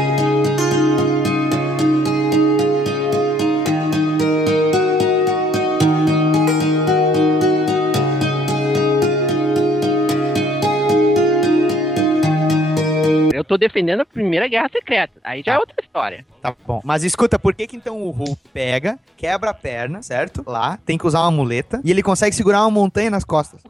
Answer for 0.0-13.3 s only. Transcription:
0.00 1.50 C#3 medium
0.00 0.17 D#4 medium
0.00 2.04 G#4 medium
0.18 0.44 D#4 medium
0.44 0.58 D#4 medium
0.58 0.97 F4 medium
0.71 1.25 D#4 medium
0.98 2.58 F4 medium
1.25 1.78 D#4 medium
1.51 3.65 C#3 medium
1.79 2.32 D#4 medium
2.05 3.71 G#4 medium
2.32 2.85 D#4 medium
2.59 3.11 F4 medium
2.86 3.39 D#4 medium
3.12 3.71 F4 medium
3.39 3.92 D#4 medium
3.66 5.80 D#3 medium
3.92 4.46 D#4 medium
4.19 6.33 A#4 medium
4.46 5.00 D#4 medium
4.73 5.26 F#4 medium
5.00 5.53 D#4 medium
5.27 6.86 F#4 medium
5.54 6.07 D#4 medium
5.80 7.94 D#3 medium
6.07 6.60 D#4 medium
6.34 6.47 G#4 medium
6.47 8.00 A#4 medium
6.60 7.14 D#4 medium
6.87 7.40 F#4 medium
7.14 7.67 D#4 medium
7.41 8.00 F#4 medium
7.68 8.21 D#4 medium
7.94 10.08 C#3 medium
8.21 8.74 D#4 medium
8.48 10.61 G#4 medium
8.75 9.28 D#4 medium
9.02 9.55 F4 medium
9.29 9.82 D#4 medium
9.56 11.15 F4 medium
9.82 10.35 D#4 medium
10.09 12.22 C#3 medium
10.35 10.89 D#4 medium
10.62 12.28 G#4 medium
10.89 11.42 D#4 medium
11.16 11.68 F4 medium
11.43 11.96 D#4 medium
11.69 12.28 F4 medium
11.96 12.49 D#4 medium
12.23 13.31 D#3 medium
12.50 13.03 D#4 medium
12.77 13.31 A#4 medium
13.03 13.31 D#4 medium

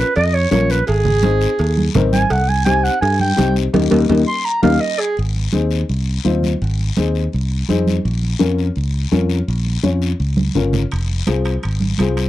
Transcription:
0.00 0.16 B4 medium
0.16 0.45 F2 loud
0.16 0.36 D#5 loud
0.16 cowbell medium
0.16 high conga soft
0.16 long guiro medium
0.34 0.51 C#5 medium
0.51 0.81 A#1 loud
0.51 0.77 C#4 medium
0.51 0.77 F4 medium
0.51 0.77 A#4 medium
0.51 0.72 C#5 medium
0.51 cowbell medium
0.51 high conga medium
0.51 short guiro medium
0.70 0.87 B4 medium
0.70 short guiro medium
0.87 1.46 G#1 loud
0.87 1.92 G#4 loud
0.87 cowbell loud
0.87 long guiro medium
1.05 high conga soft
1.05 low conga medium
1.23 1.48 C4 medium
1.23 1.49 D#4 medium
1.23 1.49 G#4 medium
1.23 cowbell medium
1.23 high conga medium
1.23 short guiro medium
1.41 short guiro medium
1.59 1.88 D#2 loud
1.59 cowbell medium
1.59 high conga soft
1.59 long guiro medium
1.77 high conga medium
1.94 2.24 G#1 loud
1.94 2.20 C4 medium
1.94 2.21 D#4 medium
1.94 2.20 A#4 loud
1.94 cowbell medium
1.94 high conga medium
1.94 low conga medium
1.94 short guiro medium
2.13 2.33 G#5 medium
2.13 high conga medium
2.13 short guiro medium
2.30 2.88 C2 loud
2.30 2.50 F#5 medium
2.30 cowbell loud
2.30 long guiro medium
2.49 2.65 G#5 medium
2.49 high conga soft
2.65 2.91 C4 medium
2.65 2.91 D#4 medium
2.65 2.92 G4 medium
2.65 2.85 G#5 loud
2.65 cowbell medium
2.65 high conga medium
2.65 short guiro medium
2.83 3.01 F#5 medium
2.83 short guiro medium
3.01 3.31 G2 loud
3.01 3.19 G#5 medium
3.01 cowbell medium
3.01 high conga soft
3.01 long guiro medium
3.20 3.55 G5 medium
3.20 high conga medium
3.36 3.67 C2 loud
3.36 3.63 C4 medium
3.36 3.63 D#4 medium
3.36 3.63 G4 medium
3.36 cowbell medium
3.36 high conga medium
3.36 short guiro medium
3.56 short guiro medium
3.73 3.87 D#2 loud
3.73 3.85 A#3 medium
3.73 3.85 D#4 medium
3.73 3.85 G4 loud
3.73 high conga loud
3.73 high timbale medium
3.73 long guiro loud
3.90 4.05 D#2 loud
3.90 4.03 A#3 medium
3.90 4.03 D#4 medium
3.90 4.02 G4 loud
3.90 high conga loud
3.90 high timbale loud
3.90 long guiro loud
4.09 4.23 D#2 loud
4.09 4.21 A#3 loud
4.09 4.21 D#4 loud
4.09 4.21 G4 medium
4.09 high conga loud
4.09 high timbale medium
4.09 long guiro medium
4.28 4.46 C6 medium
4.45 4.62 A#5 medium
4.62 4.77 D#2 loud
4.62 4.74 A#3 loud
4.62 4.75 D#4 loud
4.62 4.75 G4 loud
4.62 4.82 F5 medium
4.62 high conga medium
4.62 high timbale loud
4.62 long guiro medium
4.81 5.01 D#5 medium
4.99 5.17 G#4 medium
5.17 5.47 G#1 medium
5.17 long guiro medium
5.35 high conga soft
5.53 5.83 D#2 medium
5.53 5.78 C4 medium
5.53 5.78 D#4 medium
5.53 5.79 G#4 medium
5.53 high conga medium
5.53 short guiro medium
5.71 short guiro medium
5.89 6.18 C2 medium
5.89 high conga soft
5.89 long guiro medium
6.24 6.54 D#2 medium
6.24 6.50 C4 medium
6.24 6.50 D#4 medium
6.24 6.50 F4 medium
6.24 high conga medium
6.24 short guiro medium
6.43 high conga medium
6.43 short guiro medium
6.62 6.90 G#1 loud
6.62 long guiro medium
6.79 high conga soft
6.97 7.27 D#2 medium
6.97 7.22 C4 medium
6.97 7.22 D#4 medium
6.97 7.22 G#4 medium
6.97 high conga medium
6.97 short guiro medium
7.15 short guiro medium
7.32 7.62 C2 medium
7.32 high conga soft
7.32 long guiro medium
7.69 7.98 F2 medium
7.69 7.94 C4 medium
7.69 7.94 D#4 medium
7.69 7.94 G#4 medium
7.69 high conga medium
7.69 short guiro medium
7.87 high conga medium
7.87 short guiro medium
8.05 8.34 A#1 loud
8.05 long guiro medium
8.23 high conga soft
8.39 8.69 F2 medium
8.39 8.65 C#4 medium
8.39 8.65 F4 medium
8.39 8.65 A#4 medium
8.39 high conga medium
8.39 short guiro medium
8.59 short guiro medium
8.76 9.05 C#2 medium
8.76 high conga soft
8.76 long guiro medium
9.12 9.41 F2 medium
9.12 9.37 C#4 medium
9.12 9.37 F4 medium
9.12 9.37 A#4 medium
9.12 high conga medium
9.12 short guiro medium
9.29 short guiro medium
9.48 9.77 A#1 loud
9.48 long guiro medium
9.66 high conga soft
9.83 10.13 F2 medium
9.83 10.09 C#4 medium
9.83 10.09 F4 medium
9.83 10.09 C#5 medium
9.83 high conga medium
9.83 short guiro medium
10.02 short guiro medium
10.20 10.49 C#2 medium
10.20 high conga soft
10.20 long guiro medium
10.37 high conga medium
10.55 10.84 G1 medium
10.55 10.81 C#4 medium
10.55 10.81 F4 medium
10.55 10.81 A#4 medium
10.55 low conga medium
10.55 short guiro medium
10.73 low conga medium
10.73 short guiro medium
10.91 11.21 F1 medium
10.91 high timbale medium
10.91 long guiro medium
11.10 high conga soft
11.27 11.57 C2 medium
11.27 11.52 C4 medium
11.27 11.52 F4 medium
11.27 11.53 G#4 medium
11.27 high conga medium
11.27 high timbale medium
11.27 short guiro medium
11.45 high timbale medium
11.45 short guiro medium
11.62 11.93 G#1 medium
11.62 high conga soft
11.62 high timbale medium
11.62 long guiro medium
11.80 high conga medium
11.98 12.28 C2 medium
11.98 12.24 C4 medium
11.98 12.25 F4 medium
11.98 12.25 G#4 medium
11.98 high conga medium
11.98 high timbale medium
11.98 short guiro medium
12.17 high timbale medium
12.17 short guiro medium

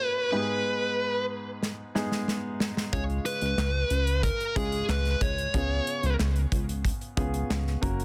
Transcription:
0.00 0.19 A#3 medium
0.00 0.19 C#4 medium
0.00 0.20 F#4 medium
0.00 0.06 C#5 medium
0.00 0.20 C#5 medium
0.06 0.31 B4 medium
0.31 1.26 G#2 soft
0.31 1.46 G#3 medium
0.31 1.46 B3 medium
0.31 1.46 D#4 medium
0.31 0.39 G4 medium
0.31 1.25 B4 medium
0.39 1.49 G#4 medium
1.63 snare soft
1.95 2.80 G#3 medium
1.95 2.81 B3 medium
1.95 2.81 D#4 medium
1.95 2.81 G#4 medium
1.95 snare medium
2.12 snare medium
2.28 snare medium
2.60 snare medium
2.77 snare medium
2.92 3.20 C#2 loud
2.92 3.87 C#3 medium
2.92 4.07 G#3 medium
2.92 4.07 C#4 medium
2.92 4.07 F4 medium
2.92 4.07 G#4 medium
2.92 3.02 C#5 medium
2.92 kick medium
2.92 closed hi-hat medium
3.10 closed hi-hat soft
3.26 4.23 B4 medium
3.26 closed hi-hat medium
3.41 3.55 C#2 medium
3.41 closed hi-hat soft
3.58 3.85 C#2 loud
3.58 snare medium
3.58 clap medium
3.90 4.31 C#2 medium
3.90 closed hi-hat medium
4.07 closed hi-hat soft
4.23 4.54 A#4 medium
4.23 kick medium
4.23 closed hi-hat medium
4.40 closed hi-hat soft
4.55 4.83 C#2 medium
4.55 5.41 G#3 medium
4.55 5.41 C#4 medium
4.55 5.41 F4 medium
4.55 5.41 G#4 medium
4.55 4.90 G#4 medium
4.55 kick medium
4.55 closed hi-hat medium
4.72 closed hi-hat soft
4.89 5.15 C#2 medium
4.89 5.20 B4 medium
4.89 snare medium
4.89 clap medium
5.05 snare soft
5.05 closed hi-hat soft
5.21 5.48 C#2 medium
5.21 6.15 C#5 medium
5.21 kick medium
5.21 closed hi-hat medium
5.38 closed hi-hat soft
5.54 5.81 C#2 loud
5.54 6.48 C#3 medium
5.54 6.68 B3 medium
5.54 6.68 C#4 medium
5.54 6.68 F4 medium
5.54 6.68 G#4 medium
5.54 kick medium
5.54 closed hi-hat medium
5.87 closed hi-hat medium
6.03 6.16 C#2 medium
6.03 closed hi-hat soft
6.19 6.46 C#2 medium
6.19 snare medium
6.19 clap medium
6.36 closed hi-hat soft
6.52 6.92 C#2 medium
6.52 kick medium
6.52 closed hi-hat medium
6.69 closed hi-hat soft
6.85 kick medium
6.85 closed hi-hat medium
7.01 closed hi-hat soft
7.17 7.44 C#2 medium
7.17 7.82 B3 medium
7.17 7.80 C#4 medium
7.17 7.82 F4 medium
7.17 7.82 G#4 medium
7.17 kick medium
7.17 closed hi-hat medium
7.34 closed hi-hat soft
7.50 7.77 C#2 medium
7.50 snare medium
7.50 clap medium
7.67 snare soft
7.81 8.05 F#1 medium
7.81 8.05 A#3 medium
7.81 8.05 C#4 medium
7.81 8.05 F#4 medium
7.81 8.05 A#4 medium
7.81 kick medium
7.81 closed hi-hat medium
8.00 closed hi-hat soft

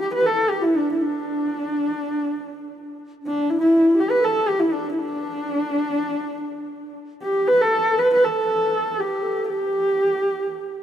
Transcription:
0.00 0.27 G4 medium
0.00 0.11 G4 loud
0.14 0.28 B4 loud
0.25 0.52 A4 medium
0.25 0.51 A4 loud
0.50 0.66 G4 medium
0.50 0.63 G4 medium
0.62 0.76 E4 medium
0.62 0.79 E4 medium
0.74 0.99 D4 medium
0.74 0.92 D4 medium
0.92 1.03 E4 medium
1.00 2.95 D4 medium
1.00 3.00 D4 medium
3.22 3.61 D4 medium
3.27 3.51 D4 loud
3.50 3.60 E4 medium
3.59 3.97 E4 medium
3.59 4.02 E4 loud
3.95 4.22 G4 medium
4.00 4.12 G4 loud
4.10 4.26 B4 loud
4.20 4.48 A4 loud
4.24 4.50 A4 loud
4.46 4.61 G4 medium
4.46 4.62 G4 loud
4.59 4.73 E4 medium
4.59 4.75 E4 medium
4.71 4.97 D4 medium
4.71 4.91 D4 medium
4.92 5.00 E4 medium
4.97 6.94 D4 medium
4.97 6.98 D4 loud
7.23 7.49 G4 medium
7.48 7.62 B4 medium
7.48 7.63 B4 loud
7.60 7.98 A4 medium
7.60 8.01 A4 loud
7.96 8.10 B4 medium
7.96 8.11 B4 loud
8.10 8.25 B4 medium
8.10 8.26 B4 loud
8.23 9.00 A4 medium
8.23 9.02 A4 medium
8.98 9.24 G4 medium
8.98 9.48 G4 medium
9.23 9.51 A4 medium
9.49 10.82 G4 loud
9.49 10.82 G4 medium

